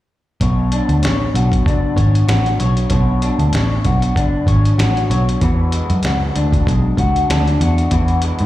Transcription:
0.41 0.80 B1 medium
0.41 2.89 B2 medium
0.41 1.02 C#5 medium
0.41 kick medium
0.41 closed hi-hat medium
0.72 1.66 D4 soft
0.72 closed hi-hat medium
0.89 1.03 D2 medium
0.89 closed hi-hat soft
1.03 1.28 A1 medium
1.03 1.95 C#5 medium
1.03 snare loud
1.03 closed hi-hat medium
1.34 1.60 B1 medium
1.34 2.27 F#4 soft
1.34 closed hi-hat medium
1.52 kick medium
1.52 closed hi-hat medium
1.66 1.91 F#1 medium
1.66 3.22 D4 medium
1.66 kick medium
1.66 closed hi-hat medium
1.96 2.22 G#1 medium
1.96 2.59 C#5 medium
1.96 kick medium
1.96 closed hi-hat medium
2.15 closed hi-hat soft
2.28 2.54 A1 medium
2.28 3.86 F#4 soft
2.28 snare loud
2.28 closed hi-hat medium
2.46 closed hi-hat soft
2.59 2.85 B1 medium
2.59 2.90 C#5 medium
2.59 closed hi-hat medium
2.77 closed hi-hat soft
2.90 3.30 B1 medium
2.90 5.41 B2 medium
2.90 3.53 C#5 medium
2.90 kick medium
2.90 closed hi-hat medium
3.22 4.16 D4 medium
3.22 closed hi-hat medium
3.39 3.50 D2 medium
3.39 closed hi-hat soft
3.53 3.78 A1 medium
3.53 4.47 C#5 medium
3.53 snare loud
3.53 closed hi-hat medium
3.85 4.10 B1 medium
3.85 4.78 F#4 medium
3.85 kick medium
3.85 closed hi-hat medium
4.02 closed hi-hat medium
4.16 4.41 F#1 medium
4.16 5.77 D4 medium
4.16 kick medium
4.16 closed hi-hat medium
4.47 4.72 G#1 medium
4.47 5.09 C#5 medium
4.47 kick medium
4.47 closed hi-hat medium
4.65 closed hi-hat soft
4.78 5.04 A1 medium
4.78 5.42 F#4 medium
4.78 snare loud
4.78 closed hi-hat medium
4.97 closed hi-hat soft
5.10 5.35 B1 medium
5.10 5.49 C#5 medium
5.10 closed hi-hat medium
5.29 closed hi-hat soft
5.41 5.81 E2 medium
5.41 7.91 E3 medium
5.41 6.04 F#4 soft
5.41 kick loud
5.41 closed hi-hat medium
5.72 6.66 G#3 medium
5.72 closed hi-hat medium
5.90 6.01 F#2 medium
5.90 closed hi-hat soft
6.03 6.29 C#2 medium
6.03 6.98 F#4 medium
6.03 snare loud
6.03 closed hi-hat medium
6.36 6.61 D2 medium
6.36 7.29 D4 soft
6.36 closed hi-hat medium
6.52 kick medium
6.52 closed hi-hat medium
6.67 6.92 B1 medium
6.67 8.23 G#3 medium
6.67 kick medium
6.67 closed hi-hat medium
6.97 7.23 C#2 medium
6.97 7.61 F#4 medium
6.97 kick medium
6.97 closed hi-hat medium
7.16 closed hi-hat soft
7.30 7.55 D2 medium
7.30 8.45 D4 medium
7.30 snare loud
7.30 closed hi-hat medium
7.47 closed hi-hat soft
7.61 7.86 E2 medium
7.61 7.92 F#4 medium
7.61 closed hi-hat medium
7.78 closed hi-hat soft
7.91 8.31 E2 medium
7.91 8.45 E3 medium
7.91 8.45 F#4 medium
7.91 kick medium
7.91 closed hi-hat medium
8.08 closed hi-hat soft
8.22 8.45 G#3 medium
8.22 closed hi-hat medium
8.39 8.45 G#2 medium
8.39 closed hi-hat soft

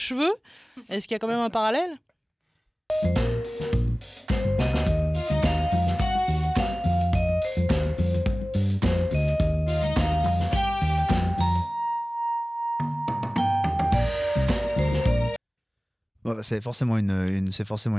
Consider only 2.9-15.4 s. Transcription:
2.90 3.05 D#5 medium
3.02 3.13 F2 medium
3.02 3.18 C5 medium
3.02 closed hi-hat soft
3.02 high conga medium
3.15 3.37 A#1 medium
3.15 3.70 A#4 medium
3.15 kick medium
3.15 snare loud
3.15 clap medium
3.15 closed hi-hat medium
3.44 open hi-hat medium
3.60 snare soft
3.60 closed hi-hat soft
3.60 low conga medium
3.73 3.94 A#1 medium
3.73 kick loud
3.73 closed hi-hat medium
3.88 muted conga soft
4.01 open hi-hat medium
4.17 closed hi-hat soft
4.29 4.57 C5 medium
4.29 kick medium
4.29 snare medium
4.29 clap medium
4.29 high conga medium
4.45 4.54 G1 medium
4.58 4.73 C2 medium
4.58 5.47 D#5 medium
4.58 snare medium
4.58 low conga medium
4.73 4.83 D2 medium
4.73 snare medium
4.87 5.18 D#2 loud
4.87 kick loud
4.87 closed hi-hat medium
4.87 muted conga soft
5.14 5.27 F4 medium
5.14 5.27 F5 medium
5.14 open hi-hat medium
5.29 5.40 D2 medium
5.29 5.68 D#4 medium
5.29 5.69 D#5 medium
5.29 closed hi-hat soft
5.29 high conga medium
5.43 5.64 D#2 loud
5.43 6.03 F5 loud
5.43 kick medium
5.43 snare loud
5.43 clap medium
5.43 closed hi-hat medium
5.59 muted conga soft
5.71 5.92 F2 medium
5.71 open hi-hat medium
5.71 high conga medium
5.71 low conga medium
5.87 snare soft
5.87 closed hi-hat soft
5.87 low conga medium
5.99 6.53 F#4 medium
5.99 6.53 F#5 loud
5.99 6.59 F#5 medium
5.99 kick loud
5.99 closed hi-hat medium
5.99 muted conga soft
5.99 high conga medium
6.16 muted conga soft
6.28 6.49 D#2 medium
6.28 open hi-hat medium
6.43 closed hi-hat soft
6.55 kick loud
6.55 snare loud
6.55 clap medium
6.55 closed hi-hat medium
6.55 muted conga soft
6.55 high conga medium
6.59 7.16 F5 loud
6.71 muted conga soft
6.84 7.37 F2 medium
6.84 open hi-hat medium
6.84 low conga medium
7.01 closed hi-hat medium
7.13 7.43 D#5 medium
7.13 kick loud
7.13 closed hi-hat medium
7.29 muted conga soft
7.42 8.53 C5 medium
7.42 open hi-hat medium
7.57 7.66 F2 medium
7.57 closed hi-hat soft
7.57 high conga medium
7.69 7.90 D#2 medium
7.69 kick medium
7.69 snare loud
7.69 clap medium
7.69 closed hi-hat medium
7.69 muted conga soft
7.86 muted conga soft
7.98 8.19 F2 loud
7.98 open hi-hat medium
7.98 high conga medium
7.98 low conga medium
8.14 closed hi-hat soft
8.14 low conga medium
8.26 kick loud
8.26 closed hi-hat medium
8.26 muted conga soft
8.26 high conga medium
8.42 muted conga soft
8.53 8.75 G2 medium
8.53 open hi-hat medium
8.70 closed hi-hat soft
8.82 9.04 F2 medium
8.82 9.14 C5 medium
8.82 kick loud
8.82 snare loud
8.82 clap medium
8.82 closed hi-hat medium
8.82 high conga medium
8.97 muted conga soft
9.11 9.32 D2 medium
9.11 10.01 D#5 medium
9.11 open hi-hat medium
9.11 low conga medium
9.28 closed hi-hat medium
9.39 9.84 D#2 loud
9.39 kick loud
9.39 closed hi-hat medium
9.39 muted conga soft
9.67 9.79 F4 medium
9.67 9.80 F5 medium
9.67 open hi-hat medium
9.82 9.93 D2 medium
9.82 10.22 D#4 medium
9.82 10.22 D#5 medium
9.82 closed hi-hat soft
9.82 high conga medium
9.96 10.25 D#2 medium
9.96 10.51 F5 medium
9.96 kick medium
9.96 snare loud
9.96 clap medium
9.96 closed hi-hat medium
9.96 muted conga soft
10.12 muted conga soft
10.24 10.46 F2 loud
10.24 open hi-hat medium
10.24 high conga medium
10.24 low conga medium
10.40 snare soft
10.40 closed hi-hat soft
10.40 low conga medium
10.53 11.06 G4 loud
10.53 11.06 G5 loud
10.53 11.42 G5 loud
10.53 kick loud
10.53 closed hi-hat medium
10.53 muted conga soft
10.53 high conga medium
10.81 11.02 D#2 medium
10.81 open hi-hat medium
10.97 closed hi-hat soft
11.09 11.31 F2 medium
11.09 kick medium
11.09 snare medium
11.09 clap medium
11.09 closed hi-hat medium
11.09 muted conga soft
11.09 high conga medium
11.38 11.59 F2 medium
11.38 13.61 A#5 loud
11.38 open hi-hat medium
11.38 low conga medium
11.55 closed hi-hat medium
12.79 high tom medium
13.08 mid tom medium
13.23 mid tom medium
13.36 13.95 G5 loud
13.36 mid tom medium
13.64 floor tom loud
13.79 floor tom loud
13.91 14.03 A#1 loud
13.91 15.36 A#4 medium
13.91 14.80 D5 loud
13.91 15.36 A#5 medium
13.91 kick loud
13.91 crash loud
14.07 muted conga soft
14.21 open hi-hat medium
14.36 14.46 C2 medium
14.36 closed hi-hat soft
14.36 high conga medium
14.49 kick loud
14.49 snare loud
14.49 clap medium
14.49 closed hi-hat medium
14.64 muted conga soft
14.76 14.98 D2 medium
14.76 15.07 C5 loud
14.76 open hi-hat medium
14.76 high conga medium
14.76 low conga medium
14.92 snare soft
14.92 closed hi-hat soft
14.92 low conga medium
15.05 15.26 A#1 loud
15.05 15.36 D5 medium
15.05 kick loud
15.05 closed hi-hat medium
15.05 high conga medium

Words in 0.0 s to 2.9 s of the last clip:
cheveux. Est-ce qu'il y a quand même un parallèle?